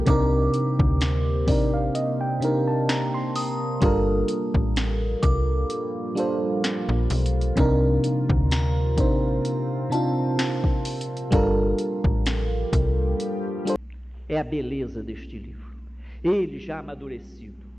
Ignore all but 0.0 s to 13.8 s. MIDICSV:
0, 0, Header, 1, 6, 480
1, 0, Start_track
1, 0, Tempo, 937500
1, 37, Time_signature, 4, 2, 24, 8
1, 7045, End_track
2, 0, Start_track
2, 0, Title_t, "Synth bell"
2, 0, Program_c, 0, 98
2, 39, Note_on_c, 0, 86, 65
2, 1084, Note_off_c, 0, 86, 0
2, 1719, Note_on_c, 0, 87, 74
2, 2177, Note_off_c, 0, 87, 0
2, 2674, Note_on_c, 0, 86, 54
2, 3722, Note_off_c, 0, 86, 0
2, 4359, Note_on_c, 0, 82, 64
2, 5078, Note_on_c, 0, 81, 67
2, 5404, Note_off_c, 0, 82, 0
2, 6017, Note_off_c, 0, 81, 0
2, 7045, End_track
3, 0, Start_track
3, 0, Title_t, "FM electric piano"
3, 0, Program_c, 1, 5
3, 0, Control_c, 1, 64, 127
3, 29, Note_on_c, 1, 48, 108
3, 35, Note_on_c, 1, 60, 97
3, 41, Note_on_c, 1, 62, 94
3, 44, Control_c, 1, 64, 0
3, 46, Note_on_c, 1, 63, 99
3, 52, Note_on_c, 1, 70, 119
3, 134, Control_c, 1, 64, 127
3, 602, Note_off_c, 1, 48, 0
3, 605, Note_off_c, 1, 60, 0
3, 608, Note_off_c, 1, 62, 0
3, 611, Note_off_c, 1, 63, 0
3, 613, Note_off_c, 1, 70, 0
3, 749, Note_on_c, 1, 48, 82
3, 755, Note_on_c, 1, 60, 72
3, 761, Note_on_c, 1, 62, 71
3, 761, Note_on_c, 1, 74, 70
3, 767, Note_on_c, 1, 63, 68
3, 772, Note_on_c, 1, 70, 87
3, 879, Note_off_c, 1, 74, 0
3, 889, Note_on_c, 1, 77, 68
3, 991, Note_off_c, 1, 77, 0
3, 999, Note_on_c, 1, 75, 74
3, 1118, Note_off_c, 1, 75, 0
3, 1130, Note_on_c, 1, 79, 73
3, 1136, Note_off_c, 1, 48, 0
3, 1139, Note_off_c, 1, 60, 0
3, 1142, Note_off_c, 1, 62, 0
3, 1145, Note_off_c, 1, 63, 0
3, 1148, Note_off_c, 1, 70, 0
3, 1230, Note_on_c, 1, 48, 82
3, 1236, Note_on_c, 1, 60, 78
3, 1242, Note_on_c, 1, 62, 79
3, 1247, Note_on_c, 1, 63, 79
3, 1252, Note_on_c, 1, 70, 91
3, 1351, Note_off_c, 1, 79, 0
3, 1370, Note_on_c, 1, 81, 67
3, 1471, Note_off_c, 1, 81, 0
3, 1480, Note_on_c, 1, 82, 73
3, 1599, Note_off_c, 1, 82, 0
3, 1609, Note_on_c, 1, 84, 73
3, 1803, Note_off_c, 1, 48, 0
3, 1806, Note_off_c, 1, 60, 0
3, 1809, Note_off_c, 1, 62, 0
3, 1811, Note_off_c, 1, 63, 0
3, 1814, Note_off_c, 1, 70, 0
3, 1938, Note_off_c, 1, 84, 0
3, 1949, Note_on_c, 1, 55, 104
3, 1955, Note_on_c, 1, 62, 98
3, 1960, Note_on_c, 1, 65, 100
3, 1964, Control_c, 1, 64, 0
3, 1966, Note_on_c, 1, 69, 97
3, 1972, Note_on_c, 1, 70, 115
3, 2058, Control_c, 1, 64, 127
3, 2705, Note_off_c, 1, 55, 0
3, 2708, Note_off_c, 1, 62, 0
3, 2711, Note_off_c, 1, 65, 0
3, 2714, Note_off_c, 1, 69, 0
3, 2717, Note_off_c, 1, 70, 0
3, 3149, Note_on_c, 1, 55, 87
3, 3154, Note_on_c, 1, 62, 82
3, 3160, Note_on_c, 1, 65, 80
3, 3166, Note_on_c, 1, 69, 78
3, 3172, Note_on_c, 1, 72, 90
3, 3722, Note_off_c, 1, 55, 0
3, 3725, Note_off_c, 1, 62, 0
3, 3728, Note_off_c, 1, 65, 0
3, 3731, Note_off_c, 1, 69, 0
3, 3734, Note_off_c, 1, 72, 0
3, 3869, Note_on_c, 1, 48, 105
3, 3876, Note_on_c, 1, 60, 94
3, 3880, Note_on_c, 1, 62, 99
3, 3884, Control_c, 1, 64, 0
3, 3886, Note_on_c, 1, 63, 97
3, 3892, Note_on_c, 1, 70, 117
3, 3985, Control_c, 1, 64, 127
3, 4442, Note_off_c, 1, 48, 0
3, 4446, Note_off_c, 1, 60, 0
3, 4448, Note_off_c, 1, 62, 0
3, 4451, Note_off_c, 1, 63, 0
3, 4454, Note_off_c, 1, 70, 0
3, 4588, Note_on_c, 1, 48, 74
3, 4593, Note_on_c, 1, 60, 69
3, 4599, Note_on_c, 1, 62, 72
3, 4604, Note_on_c, 1, 63, 76
3, 4610, Note_on_c, 1, 72, 90
3, 4976, Note_off_c, 1, 48, 0
3, 4978, Note_off_c, 1, 60, 0
3, 4982, Note_off_c, 1, 62, 0
3, 4984, Note_off_c, 1, 63, 0
3, 4987, Note_off_c, 1, 72, 0
3, 5067, Note_on_c, 1, 48, 83
3, 5074, Note_on_c, 1, 60, 82
3, 5080, Note_on_c, 1, 62, 81
3, 5085, Note_on_c, 1, 63, 76
3, 5091, Note_on_c, 1, 65, 99
3, 5641, Note_off_c, 1, 48, 0
3, 5645, Note_off_c, 1, 60, 0
3, 5648, Note_off_c, 1, 62, 0
3, 5650, Note_off_c, 1, 63, 0
3, 5653, Note_off_c, 1, 65, 0
3, 5789, Note_on_c, 1, 55, 109
3, 5795, Note_on_c, 1, 62, 100
3, 5801, Note_on_c, 1, 65, 101
3, 5803, Control_c, 1, 64, 0
3, 5806, Note_on_c, 1, 69, 101
3, 5813, Note_on_c, 1, 70, 111
3, 5883, Control_c, 1, 64, 127
3, 6546, Note_off_c, 1, 55, 0
3, 6549, Note_off_c, 1, 62, 0
3, 6552, Note_off_c, 1, 65, 0
3, 6554, Note_off_c, 1, 69, 0
3, 6558, Note_off_c, 1, 70, 0
3, 6990, Note_on_c, 1, 55, 88
3, 6995, Note_on_c, 1, 62, 82
3, 7000, Note_on_c, 1, 65, 80
3, 7007, Note_on_c, 1, 69, 80
3, 7013, Note_on_c, 1, 72, 99
3, 7045, Note_off_c, 1, 55, 0
3, 7045, Note_off_c, 1, 62, 0
3, 7045, Note_off_c, 1, 65, 0
3, 7045, Note_off_c, 1, 69, 0
3, 7045, Note_off_c, 1, 72, 0
3, 7045, End_track
4, 0, Start_track
4, 0, Title_t, "Ambient pad"
4, 0, Program_c, 2, 92
4, 0, Note_on_c, 2, 58, 69
4, 0, Note_on_c, 2, 60, 75
4, 0, Note_on_c, 2, 67, 83
4, 37, Note_on_c, 2, 48, 76
4, 1937, Note_off_c, 2, 60, 0
4, 1938, Note_off_c, 2, 48, 0
4, 1955, Note_on_c, 2, 55, 71
4, 1955, Note_on_c, 2, 65, 73
4, 1957, Note_on_c, 2, 53, 78
4, 3857, Note_off_c, 2, 55, 0
4, 3858, Note_off_c, 2, 53, 0
4, 3875, Note_on_c, 2, 48, 83
4, 3875, Note_on_c, 2, 60, 72
4, 5777, Note_off_c, 2, 48, 0
4, 5777, Note_off_c, 2, 60, 0
4, 5777, Note_off_c, 2, 67, 0
4, 5795, Note_on_c, 2, 53, 81
4, 5795, Note_on_c, 2, 55, 69
4, 5797, Note_on_c, 2, 67, 83
4, 7045, Note_off_c, 2, 53, 0
4, 7045, Note_off_c, 2, 55, 0
4, 7045, Note_off_c, 2, 58, 0
4, 7045, Note_off_c, 2, 65, 0
4, 7045, Note_off_c, 2, 67, 0
4, 7045, End_track
5, 0, Start_track
5, 0, Title_t, "FM bass"
5, 0, Program_c, 3, 39
5, 36, Note_on_c, 3, 36, 110
5, 250, Note_off_c, 3, 36, 0
5, 406, Note_on_c, 3, 38, 91
5, 758, Note_on_c, 3, 33, 103
5, 766, Note_off_c, 3, 38, 0
5, 971, Note_off_c, 3, 33, 0
5, 1956, Note_on_c, 3, 31, 110
5, 2170, Note_off_c, 3, 31, 0
5, 2326, Note_on_c, 3, 33, 91
5, 2639, Note_off_c, 3, 33, 0
5, 2678, Note_on_c, 3, 36, 98
5, 2891, Note_off_c, 3, 36, 0
5, 3527, Note_on_c, 3, 34, 97
5, 3625, Note_off_c, 3, 34, 0
5, 3637, Note_on_c, 3, 35, 100
5, 3851, Note_off_c, 3, 35, 0
5, 3877, Note_on_c, 3, 36, 110
5, 4091, Note_off_c, 3, 36, 0
5, 4247, Note_on_c, 3, 38, 94
5, 4598, Note_on_c, 3, 33, 101
5, 4605, Note_off_c, 3, 38, 0
5, 4811, Note_off_c, 3, 33, 0
5, 5797, Note_on_c, 3, 31, 104
5, 6011, Note_off_c, 3, 31, 0
5, 6167, Note_on_c, 3, 33, 86
5, 6479, Note_off_c, 3, 33, 0
5, 6517, Note_on_c, 3, 36, 96
5, 6731, Note_off_c, 3, 36, 0
5, 7045, End_track
6, 0, Start_track
6, 0, Title_t, "Drums"
6, 33, Note_on_c, 9, 42, 73
6, 36, Note_on_c, 9, 36, 124
6, 84, Note_off_c, 9, 42, 0
6, 87, Note_off_c, 9, 36, 0
6, 274, Note_on_c, 9, 42, 69
6, 325, Note_off_c, 9, 42, 0
6, 406, Note_on_c, 9, 36, 107
6, 458, Note_off_c, 9, 36, 0
6, 517, Note_on_c, 9, 42, 77
6, 520, Note_on_c, 9, 38, 125
6, 568, Note_off_c, 9, 42, 0
6, 572, Note_off_c, 9, 38, 0
6, 757, Note_on_c, 9, 36, 107
6, 757, Note_on_c, 9, 46, 62
6, 808, Note_off_c, 9, 36, 0
6, 808, Note_off_c, 9, 46, 0
6, 999, Note_on_c, 9, 42, 76
6, 1050, Note_off_c, 9, 42, 0
6, 1241, Note_on_c, 9, 42, 65
6, 1292, Note_off_c, 9, 42, 0
6, 1481, Note_on_c, 9, 38, 108
6, 1481, Note_on_c, 9, 42, 76
6, 1532, Note_off_c, 9, 38, 0
6, 1533, Note_off_c, 9, 42, 0
6, 1717, Note_on_c, 9, 46, 79
6, 1768, Note_off_c, 9, 46, 0
6, 1954, Note_on_c, 9, 42, 77
6, 1956, Note_on_c, 9, 36, 119
6, 2005, Note_off_c, 9, 42, 0
6, 2008, Note_off_c, 9, 36, 0
6, 2193, Note_on_c, 9, 42, 70
6, 2244, Note_off_c, 9, 42, 0
6, 2326, Note_on_c, 9, 36, 114
6, 2377, Note_off_c, 9, 36, 0
6, 2438, Note_on_c, 9, 42, 72
6, 2441, Note_on_c, 9, 38, 122
6, 2489, Note_off_c, 9, 42, 0
6, 2493, Note_off_c, 9, 38, 0
6, 2676, Note_on_c, 9, 36, 106
6, 2676, Note_on_c, 9, 42, 79
6, 2727, Note_off_c, 9, 36, 0
6, 2727, Note_off_c, 9, 42, 0
6, 2918, Note_on_c, 9, 42, 77
6, 2969, Note_off_c, 9, 42, 0
6, 3160, Note_on_c, 9, 42, 68
6, 3211, Note_off_c, 9, 42, 0
6, 3400, Note_on_c, 9, 38, 108
6, 3401, Note_on_c, 9, 42, 76
6, 3451, Note_off_c, 9, 38, 0
6, 3452, Note_off_c, 9, 42, 0
6, 3636, Note_on_c, 9, 42, 78
6, 3636, Note_on_c, 9, 46, 80
6, 3687, Note_off_c, 9, 42, 0
6, 3687, Note_off_c, 9, 46, 0
6, 3716, Note_on_c, 9, 42, 61
6, 3768, Note_off_c, 9, 42, 0
6, 3796, Note_on_c, 9, 42, 46
6, 3847, Note_off_c, 9, 42, 0
6, 3874, Note_on_c, 9, 42, 73
6, 3876, Note_on_c, 9, 36, 120
6, 3926, Note_off_c, 9, 42, 0
6, 3928, Note_off_c, 9, 36, 0
6, 4116, Note_on_c, 9, 42, 67
6, 4167, Note_off_c, 9, 42, 0
6, 4246, Note_on_c, 9, 36, 109
6, 4298, Note_off_c, 9, 36, 0
6, 4359, Note_on_c, 9, 42, 71
6, 4363, Note_on_c, 9, 38, 122
6, 4410, Note_off_c, 9, 42, 0
6, 4414, Note_off_c, 9, 38, 0
6, 4596, Note_on_c, 9, 36, 105
6, 4596, Note_on_c, 9, 42, 88
6, 4647, Note_off_c, 9, 42, 0
6, 4648, Note_off_c, 9, 36, 0
6, 4838, Note_on_c, 9, 42, 75
6, 4889, Note_off_c, 9, 42, 0
6, 5080, Note_on_c, 9, 42, 67
6, 5132, Note_off_c, 9, 42, 0
6, 5320, Note_on_c, 9, 38, 103
6, 5320, Note_on_c, 9, 42, 78
6, 5371, Note_off_c, 9, 38, 0
6, 5371, Note_off_c, 9, 42, 0
6, 5447, Note_on_c, 9, 36, 89
6, 5498, Note_off_c, 9, 36, 0
6, 5555, Note_on_c, 9, 42, 80
6, 5555, Note_on_c, 9, 46, 80
6, 5607, Note_off_c, 9, 42, 0
6, 5607, Note_off_c, 9, 46, 0
6, 5637, Note_on_c, 9, 42, 61
6, 5689, Note_off_c, 9, 42, 0
6, 5718, Note_on_c, 9, 42, 46
6, 5769, Note_off_c, 9, 42, 0
6, 5796, Note_on_c, 9, 42, 76
6, 5797, Note_on_c, 9, 36, 114
6, 5847, Note_off_c, 9, 42, 0
6, 5848, Note_off_c, 9, 36, 0
6, 6034, Note_on_c, 9, 42, 68
6, 6086, Note_off_c, 9, 42, 0
6, 6166, Note_on_c, 9, 36, 112
6, 6218, Note_off_c, 9, 36, 0
6, 6277, Note_on_c, 9, 42, 73
6, 6280, Note_on_c, 9, 38, 127
6, 6328, Note_off_c, 9, 42, 0
6, 6332, Note_off_c, 9, 38, 0
6, 6517, Note_on_c, 9, 36, 107
6, 6518, Note_on_c, 9, 42, 89
6, 6568, Note_off_c, 9, 36, 0
6, 6570, Note_off_c, 9, 42, 0
6, 6757, Note_on_c, 9, 42, 75
6, 6809, Note_off_c, 9, 42, 0
6, 7001, Note_on_c, 9, 42, 68
6, 7045, Note_off_c, 9, 42, 0
6, 7045, End_track
0, 0, End_of_file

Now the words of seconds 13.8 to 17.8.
É a beleza deste livro. Ele já amadurecido.